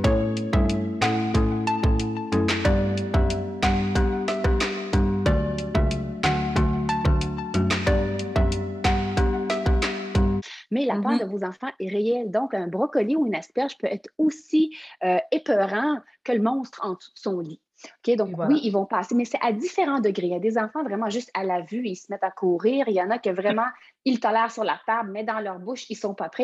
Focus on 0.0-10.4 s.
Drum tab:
HH |x-x-x-x-x-x-x-x-|x-x-x-x-x-x-x-x-|x-x-x-x-x-x-x-x-|x-x-x-x-x-x-x-x-|
CP |------x--------x|------x-----x---|------x--------x|------x-----x---|
SD |------o--------o|------o---oro---|------o--------o|------o---o-o---|
BD |o--o----o--o----|o--o--o-o--o--o-|o--o----o--o----|o--o--o-o--o--o-|